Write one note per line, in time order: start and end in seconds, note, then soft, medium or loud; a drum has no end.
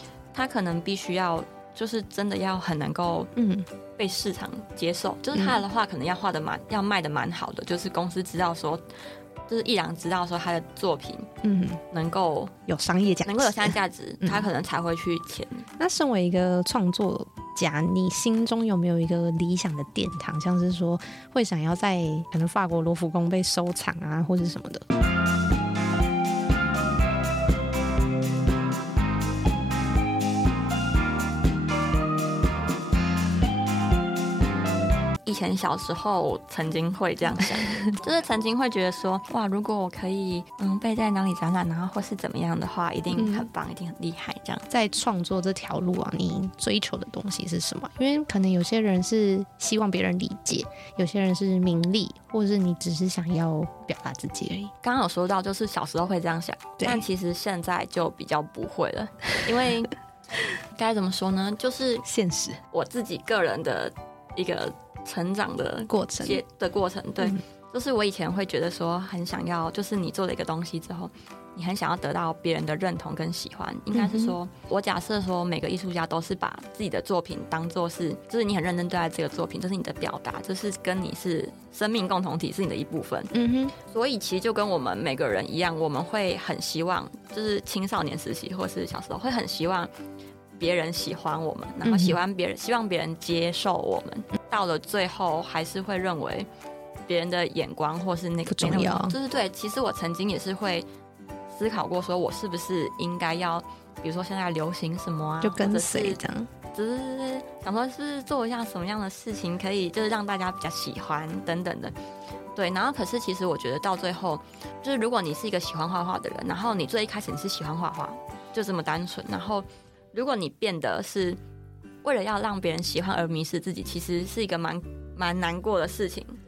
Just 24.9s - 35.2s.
24.90 25.02 G3 medium
24.90 25.00 A#3 medium
24.90 25.02 E4 medium
24.90 25.01 G4 medium
24.90 25.01 A#4 medium
24.90 snare medium
25.01 25.47 F2 medium
25.01 25.50 F3 loud
25.01 25.27 G#3 medium
25.01 25.27 C4 medium
25.01 25.25 F4 loud
25.01 25.52 F5 loud
25.01 kick loud
25.01 shaker medium
25.26 25.51 G#3 medium
25.26 25.52 C4 medium
25.26 25.52 F4 medium
25.26 open hi-hat medium
25.26 shaker medium
25.40 shaker soft
25.50 25.97 G#2 medium
25.50 25.76 F3 medium
25.50 25.76 G#3 medium
25.50 25.76 C4 medium
25.50 25.74 F4 medium
25.50 25.91 G#5 loud
25.50 kick loud
25.50 snare loud
25.50 shaker medium
25.75 25.99 F3 medium
25.75 26.00 G#3 medium
25.75 26.02 C4 medium
25.75 26.01 F4 medium
25.75 open hi-hat medium
25.89 shaker soft
25.93 25.99 F5 medium
26.00 26.47 F3 loud
26.00 26.27 F3 medium
26.00 26.26 G#3 medium
26.00 26.26 C4 medium
26.00 26.24 F4 medium
26.00 26.50 G5 loud
26.00 kick loud
26.00 shaker medium
26.25 26.49 F3 medium
26.25 26.50 G#3 medium
26.25 26.51 C4 medium
26.25 26.51 F4 medium
26.25 open hi-hat medium
26.25 shaker medium
26.39 shaker soft
26.50 26.96 D2 medium
26.50 26.98 F3 medium
26.50 26.76 G#3 medium
26.50 26.76 C4 medium
26.50 26.74 F4 loud
26.50 26.75 F5 loud
26.50 kick loud
26.50 snare loud
26.50 shaker medium
26.74 26.99 G#3 medium
26.74 27.01 C4 medium
26.74 26.98 F4 medium
26.74 26.99 D#5 medium
26.74 open hi-hat medium
26.74 shaker medium
26.99 27.46 C2 loud
26.99 27.49 C3 medium
26.99 27.47 E3 loud
26.99 27.24 G3 medium
26.99 27.24 C4 loud
26.99 27.22 E4 loud
26.99 27.22 E5 loud
26.99 kick loud
26.99 shaker medium
27.23 27.50 C4 medium
27.23 27.50 E4 medium
27.23 27.49 E5 medium
27.23 open hi-hat medium
27.23 shaker medium
27.37 shaker soft
27.48 27.95 C2 loud
27.48 27.74 E3 medium
27.48 27.74 G3 medium
27.48 27.74 C4 medium
27.48 27.73 E4 medium
27.48 28.44 C5 medium
27.48 kick loud
27.48 snare loud
27.48 shaker medium
27.73 28.24 C3 medium
27.73 27.97 E3 medium
27.73 27.98 G3 medium
27.73 27.99 C4 medium
27.73 27.99 E4 medium
27.73 open hi-hat medium
27.73 shaker loud
27.87 shaker soft
27.98 28.44 C3 loud
27.98 28.24 E3 medium
27.98 28.24 G3 medium
27.98 28.23 C4 medium
27.98 28.22 E4 medium
27.98 kick loud
27.98 shaker medium
28.22 28.74 C3 medium
28.22 28.48 E3 medium
28.22 28.48 G3 medium
28.22 28.49 C4 medium
28.22 28.50 E4 medium
28.22 open hi-hat medium
28.22 shaker medium
28.36 shaker soft
28.47 28.71 C3 medium
28.47 28.80 C3 loud
28.47 28.96 E3 medium
28.47 28.74 G3 medium
28.47 28.73 C4 medium
28.47 kick loud
28.47 snare loud
28.47 shaker medium
28.51 28.72 E4 medium
28.72 28.97 G3 medium
28.72 28.97 C4 medium
28.72 28.96 E4 medium
28.72 open hi-hat medium
28.72 shaker medium
28.97 29.44 G#1 loud
28.97 29.47 G#2 medium
28.97 29.46 D#3 loud
28.97 29.24 G#3 loud
28.97 29.22 C4 loud
28.97 29.22 D#4 loud
28.97 kick loud
28.97 shaker medium
29.21 29.46 G#3 medium
29.21 29.47 C4 medium
29.21 29.49 D#4 medium
29.21 open hi-hat medium
29.21 shaker medium
29.34 shaker soft
29.45 29.93 C2 medium
29.45 29.72 D#3 medium
29.45 29.71 G#3 medium
29.45 29.71 C4 medium
29.45 29.71 D#4 medium
29.45 29.92 G#5 loud
29.45 kick loud
29.45 snare loud
29.45 shaker medium
29.71 30.21 G#2 medium
29.71 29.94 D#3 medium
29.71 29.95 G#3 medium
29.71 29.95 C4 medium
29.71 29.96 D#4 medium
29.71 open hi-hat medium
29.71 shaker medium
29.84 shaker soft
29.95 30.42 G#2 loud
29.95 30.20 D#3 medium
29.95 30.20 G#3 medium
29.95 30.19 C4 medium
29.95 30.19 D#4 medium
29.95 30.42 G5 loud
29.95 kick loud
29.95 shaker medium
30.20 30.71 G#2 medium
30.20 30.43 D#3 medium
30.20 30.43 G#3 medium
30.20 30.44 C4 medium
30.20 30.45 D#4 medium
30.20 open hi-hat medium
30.20 shaker medium
30.33 shaker soft
30.44 30.92 A#1 medium
30.44 30.93 D#3 medium
30.44 30.70 G#3 medium
30.44 30.69 C4 medium
30.44 30.68 D#4 medium
30.44 kick loud
30.44 snare loud
30.44 shaker medium
30.69 30.94 G#3 medium
30.69 30.93 C4 medium
30.69 30.93 D#4 medium
30.69 31.65 F5 loud
30.69 open hi-hat medium
30.69 shaker medium
30.94 31.41 D#2 loud
30.94 31.42 D#3 medium
30.94 31.19 G3 medium
30.94 31.18 A#3 loud
30.94 31.18 F4 loud
30.94 kick loud
30.94 shaker medium
31.18 31.43 G3 medium
31.18 31.43 A#3 medium
31.18 31.45 F4 medium
31.18 open hi-hat medium
31.18 shaker medium
31.32 shaker soft
31.43 31.91 D#2 loud
31.43 31.69 D#3 medium
31.43 31.68 G3 medium
31.43 31.68 A#3 medium
31.43 31.67 F4 medium
31.43 kick loud
31.43 snare loud
31.43 shaker medium
31.68 31.92 D#3 medium
31.68 31.93 G3 medium
31.68 31.93 A#3 medium
31.68 31.94 F4 medium
31.68 31.93 D5 medium
31.68 open hi-hat medium
31.82 shaker soft
31.93 32.19 D#3 medium
31.93 32.40 D#3 medium
31.93 32.18 G3 medium
31.93 32.17 A#3 medium
31.93 32.17 F4 medium
31.93 32.64 D#5 medium
31.93 kick loud
31.93 shaker medium
32.18 32.41 D#3 medium
32.18 32.42 G3 medium
32.18 32.43 A#3 medium
32.18 32.43 F4 loud
32.18 open hi-hat medium
32.18 shaker loud
32.42 32.66 D#2 medium
32.42 32.91 D#3 medium
32.42 32.69 G3 medium
32.42 32.68 A#3 medium
32.42 32.66 F4 medium
32.42 kick loud
32.42 snare loud
32.42 shaker medium
32.67 32.92 G3 medium
32.67 32.92 A#3 medium
32.67 32.91 F4 medium
32.67 snare medium
32.67 open hi-hat medium
32.67 shaker loud
32.81 shaker soft
32.92 33.39 F2 medium
32.92 33.40 F3 medium
32.92 33.17 G#3 loud
32.92 33.17 C4 medium
32.92 33.15 F4 loud
32.92 kick loud
32.92 crash loud
32.92 shaker medium
33.16 33.42 G#3 medium
33.16 33.43 C4 medium
33.16 33.43 F4 medium
33.16 open hi-hat medium
33.16 shaker medium
33.31 shaker soft
33.42 33.88 G#2 medium
33.42 33.67 F3 medium
33.42 33.67 G#3 medium
33.42 33.67 C4 medium
33.42 33.65 F4 medium
33.42 33.88 G5 loud
33.42 kick loud
33.42 snare loud
33.42 shaker medium
33.67 33.90 F3 medium
33.67 33.91 G#3 medium
33.67 33.92 C4 medium
33.67 33.92 F4 medium
33.67 open hi-hat medium
33.67 shaker loud
33.81 shaker soft
33.91 34.16 F3 medium
33.91 34.38 F3 loud
33.91 34.16 G#3 medium
33.91 34.16 C4 medium
33.91 34.14 F4 medium
33.91 34.37 F5 loud
33.91 kick loud
33.91 shaker medium
34.15 34.39 F3 medium
34.15 34.40 G#3 medium
34.15 34.42 C4 medium
34.15 34.41 F4 medium
34.15 open hi-hat medium
34.15 shaker medium
34.30 shaker soft
34.40 34.87 G2 loud
34.40 34.88 F3 medium
34.40 34.65 G#3 medium
34.40 34.65 C4 medium
34.40 34.63 F4 medium
34.40 kick loud
34.40 snare loud
34.40 shaker medium
34.64 34.89 G#3 medium
34.64 34.90 C4 medium
34.64 34.88 F4 medium
34.64 35.17 E5 loud
34.64 open hi-hat medium
34.64 shaker medium
34.89 35.17 C2 loud
34.89 35.17 C3 loud
34.89 35.17 E3 loud
34.89 35.14 G3 loud
34.89 35.15 C4 loud
34.89 35.12 E4 loud
34.89 kick loud
34.89 shaker medium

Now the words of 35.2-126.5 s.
以前小时候曾经会这样想，就是曾经会觉得说，哇，如果我可以嗯被在哪里展览，然后或是怎么样的话，一定很棒，一定很厉害这样。在创作这条路啊，你追求的东西是什么？因为可能有些人是希望别人理解，有些人是名利，或者是你只是想要表达自己而已。刚刚有说到，就是小时候会这样想，但其实现在就比较不会了，因为该怎么说呢？就是现实。我自己个人的一个成长的过程，阶的过程，对，嗯。就是我以前会觉得说很想要，就是你做了一个东西之后，你很想要得到别人的认同跟喜欢。应该是说，我假设说每个艺术家都是把自己的作品当做是，就是你很认真对待这个作品，这是你的表达，这是跟你是生命共同体，是你的一部分。嗯哼，所以其实就跟我们每个人一样，我们会很希望，就是青少年时期或是小时候会很希望别人喜欢我们，然后喜欢别人，希望别人接受我们。到了最后，还是会认为别人的眼光或是那个不重要就是对。其实我曾经也是会思考过，说我是不是应该要，比如说现在流行什么啊，就跟或者是随这样。只是想说，是不是做一下什么样的事情，可以就是让大家比较喜欢等等的。对，然后可是其实我觉得到最后，就是如果你是一个喜欢画画的人，然后你最一开始你是喜欢画画，就这么单纯，然后如果你变得是为了要让别人喜欢而迷失自己，其实是一个蛮蛮难过的事情。